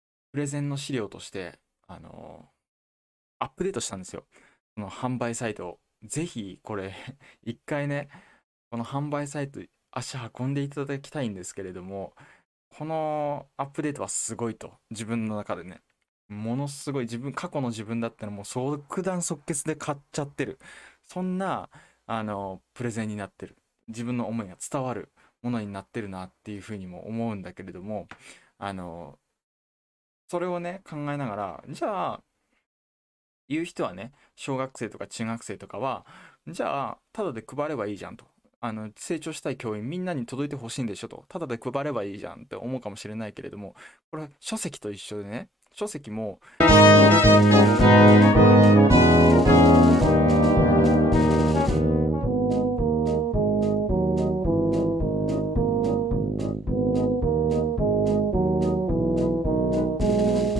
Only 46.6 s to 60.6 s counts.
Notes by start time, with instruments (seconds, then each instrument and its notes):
Already playing: trombone section D#4
46.68 tuba G#2, euphonium D#3, trumpet section D#5, concert bass drum, snare
46.96 french horn section G3 C#4 D#4
47.10 euphonium E3, trumpet section E5
47.23 tuba G#2, euphonium D#3, trumpet section D#5, concert bass drum, snare
47.51 euphonium G#2, french horn section G3 C#4 D#4, trumpet section G#4
47.65 euphonium A#2, trumpet section A#4
47.79 tuba G#2, euphonium B2, french horn section G#3 B3 D#4, trombone section D#4, trumpet section B4, concert bass drum, snare, crash
48.07 snare
48.21 euphonium C#3, trumpet section C#5, snare
48.34 tuba G#2, euphonium D#3, french horn section G#3 B3 D#4, trombone section B3, trumpet section D#5, concert bass drum
48.62 snare
48.75 euphonium C#3, trumpet section C#5
48.89 tuba E2, euphonium B2, trombone section G#3, french horn section G#3 C#4, trumpet section B4, concert bass drum, snare
49.30 euphonium A#2, trumpet section A#4
49.44 tuba E2, euphonium G#2, french horn section G#3 C#4, trombone section C#4, trumpet section G#4, concert bass drum, snare
49.73 french horn section B3
49.85 euphonium F#2, trumpet section F#4
49.99 tuba D#2, euphonium G2, french horn section A#3 D#4, trombone section D#4, trumpet section G4, concert bass drum, snare
50.29 snare
50.43 snare
50.57 tuba D#2, trombone section B3, concert bass drum
50.84 snare
50.99 trombone section C#4
51.12 tuba D#2, trombone section D#4, concert bass drum, snare
51.54 trombone section C#4
51.67 tuba D#2, trombone section B3, concert bass drum, snare
52.11 trombone section C#4
52.22 tuba G#1, euphonium B3, concert bass drum
52.50 french horn section G#3 D#4, trumpet section D#5, snare
52.77 tuba D#2, euphonium A#3, concert bass drum
53.06 french horn section G#3 D#4, trumpet section D#5, snare
53.33 tuba G#1, euphonium G#3, concert bass drum
53.61 french horn section G#3 D#4, trumpet section D#5, snare
53.89 tuba D#2, euphonium F#3, concert bass drum
54.17 french horn section G#3 D#4, trumpet section D#5, snare
54.44 tuba G#1, euphonium E3, concert bass drum
54.72 french horn section G3 C#4 E4, trumpet section D#5, snare
55.00 tuba G#1, euphonium D#3, concert bass drum
55.27 french horn section G3 C#4 E4, trumpet section D#5, snare
55.55 tuba G#1, euphonium A#3, concert bass drum
55.83 french horn section G3 C#4 E4, trumpet section D#5, snare
56.10 tuba G#1, concert bass drum
56.39 french horn section G3 C#4 E4, trumpet section D#5, snare
56.66 tuba G#1, euphonium B3, concert bass drum
56.94 french horn section G#3 B3 D#4, trumpet section D#5, snare
57.22 tuba D#2, euphonium A#3, concert bass drum
57.50 french horn section G#3 B3 D#4, trumpet section D#5, snare
57.78 tuba G#1, euphonium G#3, concert bass drum
58.05 french horn section G#3 B3 D#4, trumpet section D#5, snare
58.32 tuba D#2, euphonium F#3, concert bass drum
58.61 french horn section G#3 B3 D#4, trumpet section D#5, snare
58.88 tuba B1, euphonium E3, concert bass drum
59.16 french horn section G#3 B3 D#4, trumpet section B4, snare
59.44 tuba B1, euphonium D#3, concert bass drum
59.71 french horn section G#3 B3 D#4, trumpet section B4, snare
59.99 tuba B1, euphonium G#3, concert bass drum, snare
60.27 french horn section G#3 B3 D#4, trumpet section B4
60.55 tuba B1, concert bass drum, snare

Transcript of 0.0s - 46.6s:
プレゼンの資料として、あの、アップデートしたんですよ。この販売サイトを。ぜひ、これ、一回ね、この販売サイト、足運んでいただきたいんですけれども、このアップデートはすごいと、自分の中でね。ものすごい自分、過去の自分だったらもう即断即決で買っちゃってる。そんな、あの、プレゼンになってる。自分の思いが伝わるものになってるなっていうふうにも思うんだけれども、あの、それをね、考えながら、じゃあ、言う人はね、小学生とか中学生とかは、じゃあ、ただで配ればいいじゃんと。あの、成長したい教員みんなに届いてほしいんでしょと。ただで配ればいいじゃんって思うかもしれないけれども、これ書籍と一緒でね、書籍も